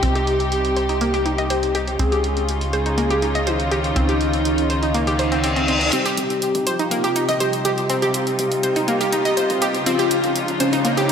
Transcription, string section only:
Already playing: C3 C4 D#4 G4
1.99 C#3 C#4 D#4 F4
5.93 C3 C4 D#4 G4
7.90 F4
9.86 C#3 G#3

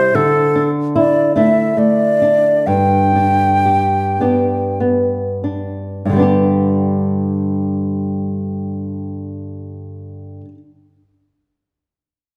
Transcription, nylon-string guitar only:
Already playing: C3 G3 E4 G4
0.15 D3
0.55 D4
0.96 E4
1.36 A3 D4 E4
1.77 A3
2.22 D4
2.67 G2
3.15 D4
3.66 G4
4.20 B3 D4 G4
4.80 B3
5.44 D4
6.05 G2
6.10 D3 G3
6.16 B3 D4
6.22 G4

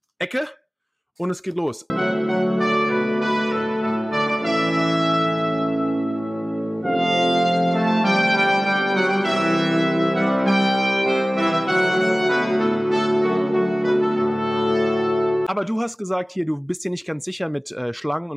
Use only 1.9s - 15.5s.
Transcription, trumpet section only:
1.96 F#5
2.28 F#5
2.59 D5
2.89 B4
3.20 B4
3.51 A4
3.81 A4
4.11 D5
4.28 D5
4.43 E5
6.85 F5
7.75 A5
8.05 G5
8.35 G5
8.65 G5
8.95 F#5
9.09 G5
9.23 E5
10.14 F#5
10.45 G5
11.06 C5
11.37 E5
11.50 E5
11.66 F#5
11.98 F#5
12.29 B4
12.58 A4
12.90 A4
13.21 F#4
13.52 F#4
13.83 B4
14.00 A4
14.14 A4

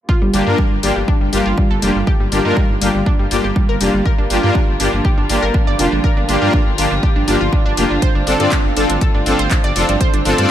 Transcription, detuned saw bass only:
0.22 G1
0.34 G1
0.47 G2
0.71 G1
0.83 G1
0.96 G1
1.21 G1
1.33 G1
1.46 G1
1.71 G1
1.82 F1
1.95 G1
2.20 G1
2.32 G1
2.45 G2
2.70 G1
2.82 G1
2.95 G1
3.19 G1
3.31 G1
3.44 G1
3.69 G1
3.81 F1
3.94 G1
4.19 G1
4.30 G1
4.43 G2
4.68 G1
4.80 G1
4.93 G1
5.18 G1
5.29 G1
5.43 G1
5.67 G1
5.79 F1
5.92 G1
6.17 G1
6.29 G1
6.42 G2
6.66 G1
6.78 G1
6.91 G1
7.16 G1
7.28 G1
7.41 G1
7.66 G1
7.77 F1
7.90 G1
8.15 G1
8.27 G1
8.40 G2
8.65 G1
8.77 G1
8.90 G1
9.14 G1
9.26 G1
9.39 G1
9.64 G1
9.76 F1
9.89 G1
10.14 G1
10.25 G1
10.38 G2

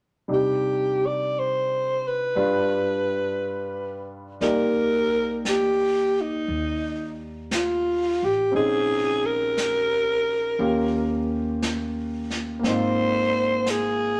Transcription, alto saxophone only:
0.34 G4
1.07 D5
1.39 C5
2.08 B4
4.43 A#4
5.49 G4
6.21 D#4
7.54 F4
8.24 G4
8.56 G#4
9.26 A#4
12.68 C5
13.70 G#4

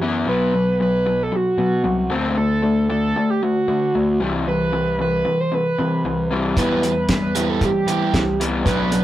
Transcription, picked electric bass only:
Already playing: F#2
0.27 B1
1.58 B2
1.84 C2
2.11 D2
3.68 D3
3.96 D2
4.22 C2
5.79 C3
6.04 C2
6.57 E2
7.86 E3
8.14 C2
8.66 B1

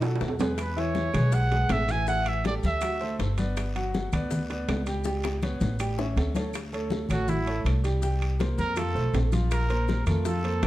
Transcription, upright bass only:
Already playing: B2
0.21 E2
1.14 B1
1.70 A1
2.63 D2
3.19 G1
4.12 D2
4.68 C#2
5.61 A1
6.16 D2
7.10 A1
7.65 C2
8.58 F2
8.95 B1
9.14 A#1
10.06 F2
10.63 A1

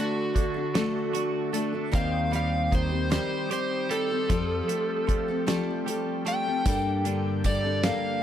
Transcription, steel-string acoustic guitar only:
Already playing: A3 D4 F#4 A4
0.34 A3 D4 F#4 A4
0.54 D4 F#4 A4
0.74 D3 A3 D4 F#4 A4
1.13 A3 D4 F#4 A4
1.53 A3 D4 F#4 A4
1.73 D4 F#4 A4
1.91 D#3 G3 C4 G4 C5
2.31 G3 C4 G4 C5
2.71 G3 C4 G4 C5
2.89 C4 G4 C5
3.10 D#3 G3 C4 G4 C5
3.49 G3 C4 G4 C5
3.89 G3 C4 G4 C5
4.10 C4 G4 C5
4.30 F3 G3 C4 G4 A4
4.69 G3 C4 G4 A4
5.07 G3 C4 G4 A4
5.28 C4 G4 A4
5.46 F3 G3 C4 G4 A4
5.87 G3 C4 G4 A4
6.25 G3 C4 G4 A4
6.46 C4 G4 A4
6.65 G3 A#3 D4 G4 A4
7.05 A#3 D4 G4 A4
7.45 A#3 D4 G4 A4
7.64 D4 G4 A4
7.84 G3 A#3 D4 G4 A4

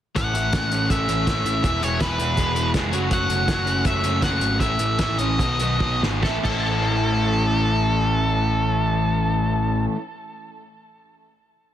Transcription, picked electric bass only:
0.17 A1
0.36 A1
0.53 A1
0.90 A1
1.09 A1
1.27 A1
1.45 A1
1.64 E1
1.83 E1
2.01 E1
2.19 E1
2.38 E1
2.74 F1
2.94 F#1
3.11 F#1
3.29 F#1
3.48 F#1
3.85 F#1
4.04 F#1
4.22 F#1
4.42 G#1
4.60 A1
4.79 A1
4.99 A1
5.19 A1
5.39 B1
5.80 B1
6.02 G#1
6.23 A1
6.45 A1

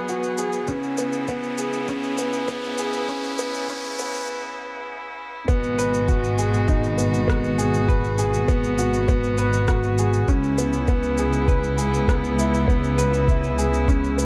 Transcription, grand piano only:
Already playing: B3 F#4 G#4 B4
0.09 F#4
0.38 G#4
0.68 C#4
0.98 B3
1.29 B3
1.58 G#4
1.89 C#4
2.18 B3
2.48 B3
2.79 G#4
3.09 C#4
3.39 B3
3.70 C#4
3.99 B3
5.48 B3
5.79 B4
6.08 F#4
6.38 G#4
6.68 D#4
6.98 B3
7.28 B3
7.58 G#4
7.88 B4
8.19 G#4
8.48 B3
8.79 F#4
9.08 B3
9.38 B4
9.69 F#4
9.99 G#4
10.28 C#4
10.58 B3
10.88 B3
11.19 G#4
11.48 B4
11.78 G#4
12.09 B3
12.38 E4
12.68 B3
12.98 B4
13.28 E4
13.58 G#4
13.88 C#4
14.18 B3

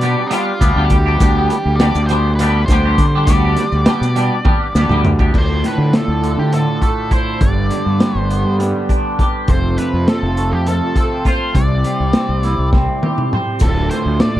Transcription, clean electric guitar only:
0.02 G3 B3 D4 G4
0.30 G3 B3 D4 G4
0.61 G3 B3 D4 G4
0.76 G3 B3 D4 G4
1.06 G3 B3 D4 G4
1.21 G3 B3 D4 G4
1.36 G3 B3 D4 G4
1.81 G3 B3 D4 G4
2.10 G3 B3 D4 G4
2.41 G3 B3 D4 G4
2.71 G3 B3 D4 G4
2.85 G3 B3 D4 G4
3.15 G3 B3 D4 G4
3.28 G3 B3 D4 G4
3.44 G3 B3 D4 G4
3.86 G3 B3 D4 G4
4.16 G3 B3 D4 G4
4.45 G3 B3 D4 G4
4.76 G3 B3 D4 G4
4.91 G3 B3 D4 G4
5.20 G3 B3 D4 G4
5.33 D2
5.64 A2
5.92 A2
6.23 D3
6.53 A2
6.82 A3
7.11 E4
7.41 G2
7.71 D3
8.00 G3
8.31 B3
8.59 G3
8.90 D4
9.21 G4
9.49 F2
9.79 C3
10.08 F3
10.38 A3
10.68 F3
10.98 C4
11.26 F4
11.54 C3
11.84 G3
12.14 C4
12.44 E4
12.74 C4
13.04 G4
13.34 C5
13.64 D2
13.94 A2
14.23 A2

